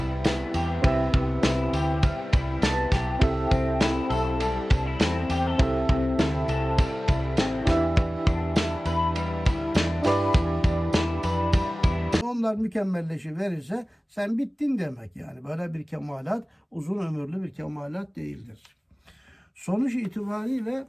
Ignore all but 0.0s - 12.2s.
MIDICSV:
0, 0, Header, 1, 5, 480
1, 0, Start_track
1, 0, Tempo, 594059
1, 680, Time_signature, 4, 2, 24, 8
1, 9867, End_track
2, 0, Start_track
2, 0, Title_t, "Synth keys"
2, 0, Program_c, 0, 88
2, 0, Control_c, 0, 64, 127
2, 0, Note_on_c, 0, 60, 77
2, 0, Note_on_c, 0, 64, 64
2, 0, Note_on_c, 0, 67, 71
2, 0, Note_on_c, 0, 71, 73
2, 0, Note_on_c, 0, 76, 84
2, 638, Note_off_c, 0, 60, 0
2, 646, Note_off_c, 0, 64, 0
2, 649, Note_off_c, 0, 67, 0
2, 655, Note_off_c, 0, 71, 0
2, 661, Note_off_c, 0, 76, 0
2, 663, Note_on_c, 0, 60, 75
2, 673, Note_on_c, 0, 64, 72
2, 682, Note_on_c, 0, 67, 65
2, 693, Note_on_c, 0, 71, 71
2, 703, Note_on_c, 0, 76, 81
2, 2130, Note_on_c, 0, 81, 84
2, 2557, Note_off_c, 0, 60, 0
2, 2562, Note_off_c, 0, 64, 0
2, 2567, Note_off_c, 0, 67, 0
2, 2572, Note_off_c, 0, 71, 0
2, 2572, Note_off_c, 0, 81, 0
2, 2577, Note_off_c, 0, 76, 0
2, 2579, Note_on_c, 0, 60, 69
2, 2586, Note_on_c, 0, 64, 67
2, 2596, Note_on_c, 0, 67, 67
2, 2609, Note_on_c, 0, 69, 74
2, 2610, Control_c, 0, 64, 0
2, 2615, Note_on_c, 0, 76, 78
2, 2759, Control_c, 0, 64, 127
2, 4475, Note_off_c, 0, 60, 0
2, 4479, Note_off_c, 0, 64, 0
2, 4484, Note_off_c, 0, 67, 0
2, 4491, Note_off_c, 0, 69, 0
2, 4493, Note_off_c, 0, 76, 0
2, 4507, Note_on_c, 0, 60, 76
2, 4514, Note_on_c, 0, 64, 71
2, 4528, Note_on_c, 0, 67, 65
2, 4539, Note_on_c, 0, 69, 69
2, 4545, Note_on_c, 0, 76, 86
2, 6161, Note_off_c, 0, 60, 0
2, 6164, Note_off_c, 0, 64, 0
2, 6171, Note_off_c, 0, 67, 0
2, 6176, Note_off_c, 0, 69, 0
2, 6180, Note_off_c, 0, 76, 0
2, 6183, Note_on_c, 0, 62, 74
2, 6194, Note_on_c, 0, 64, 69
2, 6203, Note_on_c, 0, 67, 71
2, 6208, Control_c, 0, 64, 0
2, 6213, Note_on_c, 0, 71, 66
2, 6227, Note_on_c, 0, 76, 88
2, 6331, Control_c, 0, 64, 127
2, 8080, Note_off_c, 0, 62, 0
2, 8085, Note_off_c, 0, 64, 0
2, 8090, Note_off_c, 0, 67, 0
2, 8095, Note_off_c, 0, 71, 0
2, 8100, Note_on_c, 0, 62, 76
2, 8102, Note_off_c, 0, 76, 0
2, 8114, Note_on_c, 0, 64, 72
2, 8126, Note_on_c, 0, 67, 71
2, 8134, Note_on_c, 0, 71, 75
2, 8141, Note_on_c, 0, 74, 89
2, 9867, Note_off_c, 0, 62, 0
2, 9867, Note_off_c, 0, 64, 0
2, 9867, Note_off_c, 0, 67, 0
2, 9867, Note_off_c, 0, 71, 0
2, 9867, Note_off_c, 0, 74, 0
2, 9867, End_track
3, 0, Start_track
3, 0, Title_t, "Clean electric guitar"
3, 0, Program_c, 1, 27
3, 0, Note_on_c, 1, 55, 72
3, 0, Note_on_c, 1, 59, 64
3, 0, Note_on_c, 1, 64, 65
3, 0, Note_on_c, 1, 67, 64
3, 201, Note_off_c, 1, 59, 0
3, 217, Note_on_c, 1, 59, 62
3, 443, Note_off_c, 1, 67, 0
3, 446, Note_on_c, 1, 67, 76
3, 686, Note_on_c, 1, 48, 85
3, 907, Note_off_c, 1, 59, 0
3, 917, Note_on_c, 1, 59, 56
3, 1161, Note_off_c, 1, 64, 0
3, 1164, Note_on_c, 1, 64, 62
3, 1402, Note_off_c, 1, 67, 0
3, 1405, Note_on_c, 1, 67, 65
3, 1641, Note_off_c, 1, 55, 0
3, 1644, Note_on_c, 1, 55, 69
3, 1878, Note_off_c, 1, 64, 0
3, 1881, Note_on_c, 1, 64, 60
3, 2113, Note_off_c, 1, 59, 0
3, 2122, Note_on_c, 1, 59, 70
3, 2361, Note_off_c, 1, 67, 0
3, 2364, Note_on_c, 1, 67, 75
3, 2601, Note_off_c, 1, 48, 0
3, 2653, Note_off_c, 1, 59, 0
3, 2837, Note_on_c, 1, 60, 60
3, 3075, Note_off_c, 1, 64, 0
3, 3078, Note_on_c, 1, 64, 64
3, 3307, Note_off_c, 1, 67, 0
3, 3310, Note_on_c, 1, 69, 66
3, 3334, Note_off_c, 1, 55, 0
3, 3561, Note_on_c, 1, 55, 73
3, 3797, Note_off_c, 1, 64, 0
3, 3801, Note_on_c, 1, 62, 60
3, 3929, Note_off_c, 1, 62, 0
3, 3929, Note_on_c, 1, 64, 54
3, 4028, Note_off_c, 1, 60, 0
3, 4038, Note_on_c, 1, 60, 63
3, 4274, Note_off_c, 1, 69, 0
3, 4285, Note_on_c, 1, 67, 76
3, 4412, Note_off_c, 1, 67, 0
3, 4412, Note_on_c, 1, 69, 59
3, 4518, Note_on_c, 1, 48, 88
3, 4751, Note_off_c, 1, 60, 0
3, 4760, Note_on_c, 1, 60, 66
3, 4993, Note_off_c, 1, 64, 0
3, 5002, Note_on_c, 1, 64, 62
3, 5230, Note_off_c, 1, 69, 0
3, 5240, Note_on_c, 1, 69, 73
3, 5477, Note_off_c, 1, 55, 0
3, 5480, Note_on_c, 1, 55, 72
3, 5715, Note_off_c, 1, 64, 0
3, 5719, Note_on_c, 1, 64, 63
3, 5957, Note_off_c, 1, 60, 0
3, 5966, Note_on_c, 1, 60, 65
3, 6204, Note_on_c, 1, 52, 87
3, 6251, Note_off_c, 1, 48, 0
3, 6252, Note_off_c, 1, 69, 0
3, 6255, Note_off_c, 1, 60, 0
3, 6427, Note_off_c, 1, 52, 0
3, 6437, Note_on_c, 1, 52, 81
3, 6681, Note_on_c, 1, 62, 56
3, 6705, Note_off_c, 1, 64, 0
3, 6919, Note_on_c, 1, 64, 68
3, 7157, Note_on_c, 1, 71, 62
3, 7400, Note_off_c, 1, 55, 0
3, 7404, Note_on_c, 1, 55, 73
3, 7637, Note_off_c, 1, 64, 0
3, 7647, Note_on_c, 1, 64, 67
3, 7879, Note_off_c, 1, 62, 0
3, 7883, Note_on_c, 1, 62, 66
3, 8121, Note_off_c, 1, 71, 0
3, 8124, Note_on_c, 1, 71, 74
3, 8351, Note_off_c, 1, 52, 0
3, 8361, Note_on_c, 1, 52, 82
3, 8598, Note_off_c, 1, 62, 0
3, 8602, Note_on_c, 1, 62, 60
3, 8831, Note_off_c, 1, 64, 0
3, 8841, Note_on_c, 1, 64, 59
3, 9079, Note_off_c, 1, 71, 0
3, 9082, Note_on_c, 1, 71, 67
3, 9312, Note_off_c, 1, 55, 0
3, 9315, Note_on_c, 1, 55, 69
3, 9549, Note_off_c, 1, 64, 0
3, 9558, Note_on_c, 1, 64, 65
3, 9791, Note_off_c, 1, 62, 0
3, 9794, Note_on_c, 1, 62, 62
3, 9867, Note_off_c, 1, 52, 0
3, 9867, Note_off_c, 1, 55, 0
3, 9867, Note_off_c, 1, 62, 0
3, 9867, Note_off_c, 1, 64, 0
3, 9867, Note_off_c, 1, 71, 0
3, 9867, End_track
4, 0, Start_track
4, 0, Title_t, "Fingered electric bass"
4, 0, Program_c, 2, 33
4, 0, Note_on_c, 2, 36, 88
4, 346, Note_off_c, 2, 36, 0
4, 438, Note_on_c, 2, 40, 96
4, 631, Note_off_c, 2, 40, 0
4, 678, Note_on_c, 2, 36, 109
4, 871, Note_off_c, 2, 36, 0
4, 919, Note_on_c, 2, 36, 105
4, 1111, Note_off_c, 2, 36, 0
4, 1159, Note_on_c, 2, 36, 100
4, 1351, Note_off_c, 2, 36, 0
4, 1395, Note_on_c, 2, 38, 104
4, 1694, Note_off_c, 2, 38, 0
4, 1887, Note_on_c, 2, 36, 98
4, 2076, Note_off_c, 2, 36, 0
4, 2116, Note_on_c, 2, 36, 99
4, 2309, Note_off_c, 2, 36, 0
4, 2356, Note_on_c, 2, 35, 89
4, 2549, Note_off_c, 2, 35, 0
4, 2601, Note_on_c, 2, 36, 102
4, 2792, Note_off_c, 2, 36, 0
4, 2839, Note_on_c, 2, 36, 114
4, 3222, Note_off_c, 2, 36, 0
4, 3313, Note_on_c, 2, 35, 107
4, 3699, Note_off_c, 2, 35, 0
4, 3806, Note_on_c, 2, 36, 96
4, 3994, Note_off_c, 2, 36, 0
4, 4037, Note_on_c, 2, 40, 98
4, 4229, Note_off_c, 2, 40, 0
4, 4276, Note_on_c, 2, 40, 97
4, 4469, Note_off_c, 2, 40, 0
4, 4518, Note_on_c, 2, 36, 101
4, 4710, Note_off_c, 2, 36, 0
4, 4758, Note_on_c, 2, 36, 100
4, 4950, Note_off_c, 2, 36, 0
4, 4994, Note_on_c, 2, 38, 97
4, 5188, Note_off_c, 2, 38, 0
4, 5234, Note_on_c, 2, 36, 96
4, 5533, Note_off_c, 2, 36, 0
4, 5723, Note_on_c, 2, 36, 101
4, 5952, Note_off_c, 2, 36, 0
4, 5952, Note_on_c, 2, 33, 94
4, 6147, Note_off_c, 2, 33, 0
4, 6195, Note_on_c, 2, 40, 107
4, 6581, Note_off_c, 2, 40, 0
4, 6680, Note_on_c, 2, 40, 95
4, 7064, Note_off_c, 2, 40, 0
4, 7154, Note_on_c, 2, 40, 94
4, 7645, Note_off_c, 2, 40, 0
4, 7645, Note_on_c, 2, 38, 84
4, 7835, Note_off_c, 2, 38, 0
4, 7877, Note_on_c, 2, 40, 104
4, 8070, Note_off_c, 2, 40, 0
4, 8120, Note_on_c, 2, 43, 89
4, 8312, Note_off_c, 2, 43, 0
4, 8359, Note_on_c, 2, 40, 104
4, 8552, Note_off_c, 2, 40, 0
4, 8598, Note_on_c, 2, 40, 93
4, 8791, Note_off_c, 2, 40, 0
4, 8835, Note_on_c, 2, 40, 97
4, 9030, Note_off_c, 2, 40, 0
4, 9079, Note_on_c, 2, 41, 99
4, 9378, Note_off_c, 2, 41, 0
4, 9565, Note_on_c, 2, 40, 108
4, 9756, Note_off_c, 2, 40, 0
4, 9800, Note_on_c, 2, 40, 105
4, 9867, Note_off_c, 2, 40, 0
4, 9867, End_track
5, 0, Start_track
5, 0, Title_t, "Drums"
5, 196, Note_on_c, 9, 51, 72
5, 200, Note_on_c, 9, 54, 77
5, 206, Note_on_c, 9, 38, 93
5, 277, Note_off_c, 9, 51, 0
5, 281, Note_off_c, 9, 54, 0
5, 287, Note_off_c, 9, 38, 0
5, 437, Note_on_c, 9, 51, 65
5, 437, Note_on_c, 9, 54, 57
5, 517, Note_off_c, 9, 51, 0
5, 517, Note_off_c, 9, 54, 0
5, 678, Note_on_c, 9, 51, 76
5, 680, Note_on_c, 9, 36, 113
5, 759, Note_off_c, 9, 51, 0
5, 761, Note_off_c, 9, 36, 0
5, 920, Note_on_c, 9, 36, 88
5, 921, Note_on_c, 9, 51, 48
5, 1001, Note_off_c, 9, 36, 0
5, 1002, Note_off_c, 9, 51, 0
5, 1154, Note_on_c, 9, 51, 65
5, 1157, Note_on_c, 9, 54, 80
5, 1158, Note_on_c, 9, 38, 116
5, 1235, Note_off_c, 9, 51, 0
5, 1238, Note_off_c, 9, 54, 0
5, 1239, Note_off_c, 9, 38, 0
5, 1400, Note_on_c, 9, 51, 65
5, 1400, Note_on_c, 9, 54, 55
5, 1481, Note_off_c, 9, 51, 0
5, 1481, Note_off_c, 9, 54, 0
5, 1638, Note_on_c, 9, 51, 76
5, 1638, Note_on_c, 9, 54, 57
5, 1641, Note_on_c, 9, 36, 104
5, 1718, Note_off_c, 9, 54, 0
5, 1719, Note_off_c, 9, 51, 0
5, 1722, Note_off_c, 9, 36, 0
5, 1880, Note_on_c, 9, 51, 66
5, 1886, Note_on_c, 9, 36, 101
5, 1889, Note_on_c, 9, 54, 42
5, 1961, Note_off_c, 9, 51, 0
5, 1967, Note_off_c, 9, 36, 0
5, 1970, Note_off_c, 9, 54, 0
5, 2118, Note_on_c, 9, 51, 66
5, 2123, Note_on_c, 9, 54, 74
5, 2128, Note_on_c, 9, 38, 102
5, 2199, Note_off_c, 9, 51, 0
5, 2204, Note_off_c, 9, 54, 0
5, 2209, Note_off_c, 9, 38, 0
5, 2358, Note_on_c, 9, 51, 63
5, 2359, Note_on_c, 9, 36, 80
5, 2361, Note_on_c, 9, 54, 59
5, 2368, Note_on_c, 9, 38, 36
5, 2439, Note_off_c, 9, 51, 0
5, 2440, Note_off_c, 9, 36, 0
5, 2442, Note_off_c, 9, 54, 0
5, 2449, Note_off_c, 9, 38, 0
5, 2597, Note_on_c, 9, 51, 82
5, 2597, Note_on_c, 9, 54, 31
5, 2600, Note_on_c, 9, 36, 107
5, 2678, Note_off_c, 9, 51, 0
5, 2678, Note_off_c, 9, 54, 0
5, 2681, Note_off_c, 9, 36, 0
5, 2841, Note_on_c, 9, 36, 87
5, 2842, Note_on_c, 9, 51, 49
5, 2842, Note_on_c, 9, 54, 35
5, 2922, Note_off_c, 9, 36, 0
5, 2923, Note_off_c, 9, 51, 0
5, 2923, Note_off_c, 9, 54, 0
5, 3075, Note_on_c, 9, 51, 69
5, 3079, Note_on_c, 9, 38, 123
5, 3079, Note_on_c, 9, 54, 74
5, 3156, Note_off_c, 9, 51, 0
5, 3160, Note_off_c, 9, 38, 0
5, 3160, Note_off_c, 9, 54, 0
5, 3315, Note_on_c, 9, 51, 64
5, 3324, Note_on_c, 9, 54, 54
5, 3396, Note_off_c, 9, 51, 0
5, 3405, Note_off_c, 9, 54, 0
5, 3558, Note_on_c, 9, 51, 76
5, 3564, Note_on_c, 9, 54, 51
5, 3639, Note_off_c, 9, 51, 0
5, 3645, Note_off_c, 9, 54, 0
5, 3799, Note_on_c, 9, 51, 66
5, 3805, Note_on_c, 9, 36, 93
5, 3807, Note_on_c, 9, 54, 41
5, 3880, Note_off_c, 9, 51, 0
5, 3886, Note_off_c, 9, 36, 0
5, 3888, Note_off_c, 9, 54, 0
5, 4036, Note_on_c, 9, 51, 73
5, 4045, Note_on_c, 9, 54, 81
5, 4046, Note_on_c, 9, 38, 103
5, 4117, Note_off_c, 9, 51, 0
5, 4125, Note_off_c, 9, 54, 0
5, 4127, Note_off_c, 9, 38, 0
5, 4278, Note_on_c, 9, 51, 67
5, 4278, Note_on_c, 9, 54, 61
5, 4359, Note_off_c, 9, 51, 0
5, 4359, Note_off_c, 9, 54, 0
5, 4515, Note_on_c, 9, 54, 29
5, 4517, Note_on_c, 9, 51, 73
5, 4519, Note_on_c, 9, 36, 125
5, 4596, Note_off_c, 9, 54, 0
5, 4598, Note_off_c, 9, 51, 0
5, 4600, Note_off_c, 9, 36, 0
5, 4759, Note_on_c, 9, 36, 88
5, 4760, Note_on_c, 9, 51, 49
5, 4840, Note_off_c, 9, 36, 0
5, 4841, Note_off_c, 9, 51, 0
5, 4998, Note_on_c, 9, 54, 81
5, 4999, Note_on_c, 9, 51, 76
5, 5003, Note_on_c, 9, 38, 112
5, 5079, Note_off_c, 9, 54, 0
5, 5080, Note_off_c, 9, 51, 0
5, 5084, Note_off_c, 9, 38, 0
5, 5234, Note_on_c, 9, 54, 54
5, 5240, Note_on_c, 9, 51, 59
5, 5315, Note_off_c, 9, 54, 0
5, 5321, Note_off_c, 9, 51, 0
5, 5477, Note_on_c, 9, 54, 54
5, 5480, Note_on_c, 9, 36, 93
5, 5480, Note_on_c, 9, 51, 81
5, 5558, Note_off_c, 9, 54, 0
5, 5561, Note_off_c, 9, 36, 0
5, 5561, Note_off_c, 9, 51, 0
5, 5718, Note_on_c, 9, 51, 71
5, 5723, Note_on_c, 9, 54, 41
5, 5725, Note_on_c, 9, 36, 93
5, 5798, Note_off_c, 9, 51, 0
5, 5804, Note_off_c, 9, 54, 0
5, 5805, Note_off_c, 9, 36, 0
5, 5955, Note_on_c, 9, 51, 65
5, 5956, Note_on_c, 9, 54, 73
5, 5964, Note_on_c, 9, 38, 96
5, 6035, Note_off_c, 9, 51, 0
5, 6037, Note_off_c, 9, 54, 0
5, 6045, Note_off_c, 9, 38, 0
5, 6194, Note_on_c, 9, 51, 63
5, 6194, Note_on_c, 9, 54, 59
5, 6198, Note_on_c, 9, 36, 80
5, 6204, Note_on_c, 9, 38, 37
5, 6275, Note_off_c, 9, 51, 0
5, 6275, Note_off_c, 9, 54, 0
5, 6278, Note_off_c, 9, 36, 0
5, 6285, Note_off_c, 9, 38, 0
5, 6431, Note_on_c, 9, 54, 30
5, 6440, Note_on_c, 9, 36, 118
5, 6442, Note_on_c, 9, 51, 72
5, 6511, Note_off_c, 9, 54, 0
5, 6521, Note_off_c, 9, 36, 0
5, 6523, Note_off_c, 9, 51, 0
5, 6677, Note_on_c, 9, 54, 36
5, 6680, Note_on_c, 9, 36, 85
5, 6682, Note_on_c, 9, 51, 46
5, 6758, Note_off_c, 9, 54, 0
5, 6761, Note_off_c, 9, 36, 0
5, 6762, Note_off_c, 9, 51, 0
5, 6913, Note_on_c, 9, 54, 74
5, 6916, Note_on_c, 9, 51, 68
5, 6920, Note_on_c, 9, 38, 125
5, 6994, Note_off_c, 9, 54, 0
5, 6997, Note_off_c, 9, 51, 0
5, 7001, Note_off_c, 9, 38, 0
5, 7154, Note_on_c, 9, 51, 65
5, 7155, Note_on_c, 9, 54, 52
5, 7235, Note_off_c, 9, 51, 0
5, 7236, Note_off_c, 9, 54, 0
5, 7397, Note_on_c, 9, 54, 50
5, 7400, Note_on_c, 9, 51, 78
5, 7478, Note_off_c, 9, 54, 0
5, 7480, Note_off_c, 9, 51, 0
5, 7639, Note_on_c, 9, 54, 40
5, 7647, Note_on_c, 9, 36, 95
5, 7648, Note_on_c, 9, 51, 69
5, 7720, Note_off_c, 9, 54, 0
5, 7727, Note_off_c, 9, 36, 0
5, 7729, Note_off_c, 9, 51, 0
5, 7874, Note_on_c, 9, 54, 83
5, 7879, Note_on_c, 9, 51, 63
5, 7889, Note_on_c, 9, 38, 97
5, 7954, Note_off_c, 9, 54, 0
5, 7960, Note_off_c, 9, 51, 0
5, 7969, Note_off_c, 9, 38, 0
5, 8108, Note_on_c, 9, 54, 60
5, 8116, Note_on_c, 9, 46, 59
5, 8116, Note_on_c, 9, 51, 67
5, 8125, Note_on_c, 9, 38, 37
5, 8188, Note_off_c, 9, 54, 0
5, 8196, Note_off_c, 9, 46, 0
5, 8196, Note_off_c, 9, 51, 0
5, 8206, Note_off_c, 9, 38, 0
5, 8343, Note_on_c, 9, 54, 29
5, 8357, Note_on_c, 9, 51, 74
5, 8358, Note_on_c, 9, 36, 120
5, 8358, Note_on_c, 9, 44, 64
5, 8424, Note_off_c, 9, 54, 0
5, 8438, Note_off_c, 9, 51, 0
5, 8439, Note_off_c, 9, 36, 0
5, 8439, Note_off_c, 9, 44, 0
5, 8595, Note_on_c, 9, 54, 31
5, 8599, Note_on_c, 9, 36, 81
5, 8602, Note_on_c, 9, 51, 49
5, 8676, Note_off_c, 9, 54, 0
5, 8680, Note_off_c, 9, 36, 0
5, 8683, Note_off_c, 9, 51, 0
5, 8830, Note_on_c, 9, 54, 80
5, 8838, Note_on_c, 9, 51, 71
5, 8842, Note_on_c, 9, 38, 125
5, 8910, Note_off_c, 9, 54, 0
5, 8918, Note_off_c, 9, 51, 0
5, 8922, Note_off_c, 9, 38, 0
5, 9074, Note_on_c, 9, 54, 55
5, 9077, Note_on_c, 9, 51, 62
5, 9154, Note_off_c, 9, 54, 0
5, 9158, Note_off_c, 9, 51, 0
5, 9313, Note_on_c, 9, 54, 54
5, 9319, Note_on_c, 9, 36, 96
5, 9320, Note_on_c, 9, 51, 80
5, 9393, Note_off_c, 9, 54, 0
5, 9400, Note_off_c, 9, 36, 0
5, 9400, Note_off_c, 9, 51, 0
5, 9561, Note_on_c, 9, 51, 64
5, 9561, Note_on_c, 9, 54, 40
5, 9565, Note_on_c, 9, 36, 92
5, 9641, Note_off_c, 9, 51, 0
5, 9642, Note_off_c, 9, 54, 0
5, 9646, Note_off_c, 9, 36, 0
5, 9796, Note_on_c, 9, 54, 84
5, 9799, Note_on_c, 9, 51, 65
5, 9808, Note_on_c, 9, 38, 107
5, 9867, Note_off_c, 9, 38, 0
5, 9867, Note_off_c, 9, 51, 0
5, 9867, Note_off_c, 9, 54, 0
5, 9867, End_track
0, 0, End_of_file